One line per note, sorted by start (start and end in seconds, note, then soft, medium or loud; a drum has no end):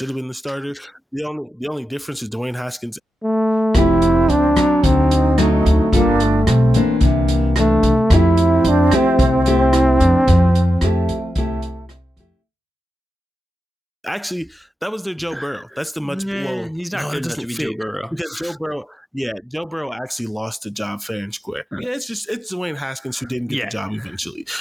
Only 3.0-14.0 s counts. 3.23 3.78 A3 medium
3.74 4.25 F1 medium
3.74 4.55 F3 medium
3.74 4.29 A3 soft
3.74 4.78 C4 loud
3.74 4.31 E4 loud
3.74 4.30 E4 medium
3.74 4.30 G4 medium
3.74 kick medium
3.74 cross-stick medium
3.74 closed hi-hat medium
4.02 closed hi-hat soft
4.28 4.54 C#2 medium
4.28 4.85 D4 loud
4.28 closed hi-hat soft
4.56 5.33 F#3 medium
4.56 5.34 C4 medium
4.56 kick soft
4.56 cross-stick medium
4.56 closed hi-hat soft
4.76 4.84 D4 medium
4.82 5.61 D2 medium
4.82 5.90 D3 medium
4.82 5.41 C4 medium
4.82 5.93 D#4 medium
4.82 kick medium
4.82 closed hi-hat medium
5.11 closed hi-hat soft
5.38 5.88 F#3 medium
5.38 5.97 A3 medium
5.38 5.88 C4 medium
5.38 5.88 D#4 medium
5.38 cross-stick medium
5.38 closed hi-hat soft
5.65 5.78 D2 medium
5.65 kick soft
5.65 closed hi-hat soft
5.92 6.43 G1 loud
5.92 6.75 G3 medium
5.92 6.24 A#3 medium
5.92 6.46 D4 loud
5.92 6.70 F4 medium
5.92 6.70 A4 medium
5.92 kick medium
5.92 closed hi-hat medium
6.20 7.03 A3 medium
6.20 closed hi-hat soft
6.46 6.72 B1 medium
6.46 6.97 C4 medium
6.46 cross-stick medium
6.46 closed hi-hat soft
6.74 7.52 E3 medium
6.74 7.52 A#3 medium
6.74 7.52 D4 medium
6.74 kick soft
6.74 closed hi-hat soft
7.01 7.79 C2 medium
7.01 8.08 C3 medium
7.01 7.79 A#3 medium
7.01 kick medium
7.01 closed hi-hat soft
7.28 closed hi-hat soft
7.56 7.92 E3 medium
7.56 8.16 A3 medium
7.56 7.92 D4 medium
7.56 cross-stick medium
7.56 closed hi-hat soft
7.83 7.95 C2 medium
7.83 kick soft
7.83 closed hi-hat soft
8.10 8.61 F2 medium
8.10 9.17 F3 medium
8.10 8.88 A3 medium
8.10 9.74 C4 loud
8.10 8.88 E4 medium
8.10 8.70 E4 loud
8.10 8.88 G4 medium
8.10 kick medium
8.10 cross-stick medium
8.10 closed hi-hat medium
8.37 closed hi-hat soft
8.64 8.90 F2 loud
8.64 closed hi-hat soft
8.69 8.97 D4 medium
8.91 9.42 A3 medium
8.91 9.42 E4 medium
8.91 9.42 G4 medium
8.91 kick soft
8.91 cross-stick medium
8.91 closed hi-hat soft
8.96 11.92 C4 loud
9.19 9.96 C2 loud
9.19 10.25 C3 medium
9.19 kick medium
9.19 closed hi-hat soft
9.46 10.50 A3 medium
9.46 10.51 E4 medium
9.46 10.51 G4 medium
9.46 closed hi-hat soft
9.73 10.02 E4 loud
9.73 cross-stick medium
9.73 closed hi-hat soft
10.00 10.13 F2 medium
10.00 10.27 D4 loud
10.00 kick soft
10.00 closed hi-hat soft
10.26 10.78 F2 medium
10.26 11.33 F3 medium
10.26 10.81 C4 loud
10.26 kick medium
10.26 closed hi-hat medium
10.55 closed hi-hat soft
10.81 11.07 F2 medium
10.81 11.32 A3 medium
10.81 11.17 A3 medium
10.81 11.17 E4 medium
10.81 11.17 G4 medium
10.81 cross-stick medium
10.81 closed hi-hat soft
11.09 kick soft
11.09 closed hi-hat soft
11.35 12.13 C2 medium
11.35 12.42 C3 medium
11.35 11.86 A3 medium
11.35 11.90 A3 medium
11.35 11.91 E4 medium
11.35 11.91 G4 medium
11.35 kick medium
11.35 closed hi-hat medium
11.62 closed hi-hat soft
11.89 12.40 C4 medium
11.89 cross-stick medium
11.89 closed hi-hat soft
12.16 12.29 F2 medium
12.16 12.40 A3 medium
12.16 12.41 E4 medium
12.16 12.41 G4 medium
12.16 kick soft
12.16 closed hi-hat soft